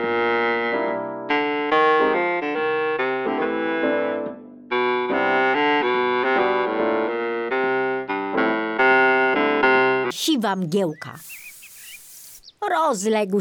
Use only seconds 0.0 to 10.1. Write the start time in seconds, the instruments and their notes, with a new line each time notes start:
Already playing: baritone saxophone A#2
0.03 upright bass G1
0.72 grand piano G3 A#3 D4 E4
0.88 upright bass C2
1.30 baritone saxophone D3
1.59 muted upright bass stroke
1.72 upright bass F2, baritone saxophone D#3
1.99 grand piano G#3 C4 D#4 G4
2.14 baritone saxophone F3
2.41 baritone saxophone D3
2.55 upright bass C2, baritone saxophone D#3
2.99 baritone saxophone C3
3.25 upright bass C#2, baritone saxophone D3, grand piano A3 C4 E4 G4
3.39 upright bass D2, baritone saxophone D#3 E3
3.82 upright bass A1, grand piano A3 C4 D4 E4
4.26 upright bass G1
4.71 baritone saxophone B2
5.07 upright bass C2, baritone saxophone B2, grand piano G3 B3 D4
5.11 baritone saxophone C3, grand piano E4
5.54 baritone saxophone D3
5.80 baritone saxophone B2, muted upright bass stroke
5.94 upright bass G1
6.24 baritone saxophone C3
6.36 baritone saxophone B2, grand piano G3 B3 D4 G4
6.65 baritone saxophone A2, muted upright bass stroke
6.78 upright bass G1, grand piano A3 A#3 D4 F4
7.08 baritone saxophone A#2
7.49 baritone saxophone C3, muted upright bass stroke
7.64 upright bass C2
8.08 baritone saxophone G2
8.33 grand piano F2 G3 A3 C4 E4, baritone saxophone A2
8.48 upright bass F2
8.78 baritone saxophone C3
8.90 upright bass E2
9.33 upright bass D2, baritone saxophone D3, grand piano G3 A3 C4 E4
9.63 baritone saxophone C3
9.75 upright bass C2
10.05 baritone saxophone B2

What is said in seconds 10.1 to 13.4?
siwa mgiełka. Rozległ